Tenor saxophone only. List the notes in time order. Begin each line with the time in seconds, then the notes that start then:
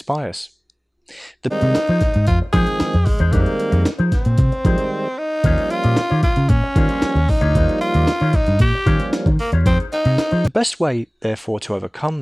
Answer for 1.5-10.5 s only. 1.50 D#4
2.27 F4
2.52 G#4
3.05 G#3
3.33 A#3
4.13 C4
5.18 D#4
5.71 F4
6.23 F4
6.49 C#4
7.29 D#4
7.81 F4
8.36 D#4
8.61 G4
9.40 A#3
9.66 C4
9.93 D#4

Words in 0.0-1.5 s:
bias. The